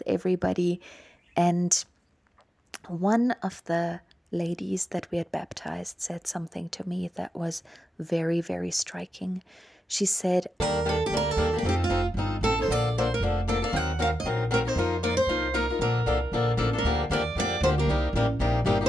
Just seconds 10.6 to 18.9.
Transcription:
10.60 D#2 D#3 G3 A#3 D4 G4 A#4
10.85 D#3 G3 A#3 D4 G4 A4
11.06 D2 G4
11.12 D#3 G3 A#3 D4 G4
11.17 A#4
11.31 A4
11.36 D#2 D#3 G3 A#3 D4 G4
11.53 A#3 D4 G4
11.58 G4
11.62 F2 F3 C4 D#4 A4
11.69 G4
11.84 F4
11.89 F1 F3 C4 D#4 A4
12.14 G1 F3 C4
12.19 D#4 A4
12.41 A1 F3 C4 D#4 A4
12.58 C4 D#4 A4 C5
12.68 A#1 D3 F3 A#3 D4 A4
12.72 D5
12.98 D3 F3 A#3 D4 A4 C5
13.14 A#4
13.20 F1 D3 F3 A#3 D4 A4
13.48 D3 F3 A#3 D4 A4 D5
13.62 A#3 D4 A4 F5
13.72 D#2 D#3 F#3 C4 D#4 A#4
13.76 F#5
13.99 D#3 F#3 C4 D#4 A#4 F5
14.20 A#1 D#5
14.25 D#3 F#3 C4 D#4 A#4
14.51 D#3 F#3 C4 D#4 A#4
14.65 C4 D#4 A#4 C5
14.75 F2 F3 A#3 D#4 F4 A#4
15.03 F3 A#3 D#4 F4 A#4 D5
15.17 C5
15.26 C2 F3 A#3 D#4 F4 A#4
15.54 F3 A#3 D#4 F4 A#4
15.70 D#4 F4 A#4
15.79 A#1 D3 F3 A#3 D4 A4 A#4
16.06 C2 D3 F3 A#3 D4 A4
16.32 A#1 D3 F3 A#3 D4 A4
16.57 A1 D3 F3 A#3 D4 A4
16.73 A#3 D4 A4
16.78 A#4
16.84 D2 D3 F3 A#3 D4 G4
17.10 D#2 D3 F3 A#3 D4 G4 D5
17.35 F2 D3 F3 A#3 D4 G4
17.40 D5
17.61 D2 D3 F3 A#3 D4 C5
17.65 G4
17.78 A#3 D4 G4 A#4
17.87 C2 C3 G3 A#3 D#4 G4
18.13 A1 C3 G3 A#3 G4
18.17 D#4
18.39 A#1 C3 G3 A#3 D#4 G4
18.65 G1 C3 G3 A#3 D#4 G4
18.81 A#3 D#4 G4

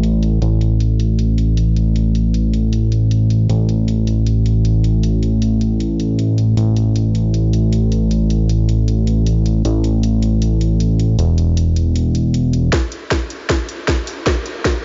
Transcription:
Already playing: A1
0.03 closed hi-hat
0.23 closed hi-hat
0.42 A1, closed hi-hat
0.61 closed hi-hat
0.80 closed hi-hat
1.00 closed hi-hat
1.19 closed hi-hat
1.38 closed hi-hat
1.57 closed hi-hat
1.76 closed hi-hat
1.96 closed hi-hat
2.15 closed hi-hat
2.34 closed hi-hat
2.54 closed hi-hat
2.73 closed hi-hat
2.92 closed hi-hat
3.11 closed hi-hat
3.30 closed hi-hat
3.50 A1, closed hi-hat
3.69 closed hi-hat
3.88 closed hi-hat
4.07 closed hi-hat
4.27 closed hi-hat
4.46 closed hi-hat
4.65 closed hi-hat
4.84 closed hi-hat
5.03 closed hi-hat
5.23 closed hi-hat
5.42 closed hi-hat
5.61 closed hi-hat
5.80 closed hi-hat
6.00 closed hi-hat
6.19 closed hi-hat
6.38 closed hi-hat
6.57 A1, closed hi-hat
6.76 closed hi-hat
6.96 closed hi-hat
7.15 closed hi-hat
7.34 closed hi-hat
7.53 closed hi-hat
7.73 closed hi-hat
7.92 closed hi-hat
8.11 closed hi-hat
8.30 closed hi-hat
8.49 closed hi-hat
8.69 closed hi-hat
8.88 closed hi-hat
9.07 closed hi-hat
9.26 closed hi-hat
9.46 closed hi-hat
9.65 A1, closed hi-hat
9.84 closed hi-hat
10.03 closed hi-hat
10.22 closed hi-hat
10.42 closed hi-hat
10.61 closed hi-hat
10.80 closed hi-hat
11.00 closed hi-hat
11.19 E1, closed hi-hat
11.38 closed hi-hat
11.57 closed hi-hat
11.76 closed hi-hat
11.96 closed hi-hat
12.15 closed hi-hat
12.34 closed hi-hat
12.53 closed hi-hat
12.73 kick, snare, closed hi-hat
12.92 closed hi-hat
13.11 kick, snare, closed hi-hat
13.30 closed hi-hat
13.49 kick, snare, closed hi-hat
13.69 closed hi-hat
13.88 kick, snare, closed hi-hat
14.07 open hi-hat
14.27 kick, snare, closed hi-hat
14.46 closed hi-hat
14.65 kick, snare, closed hi-hat

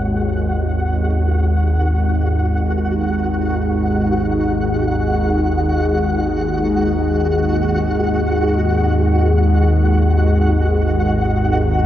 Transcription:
Already playing: G#1 D#2 G#3 D#4 F#4 C#5 F#5
1.66 G#4

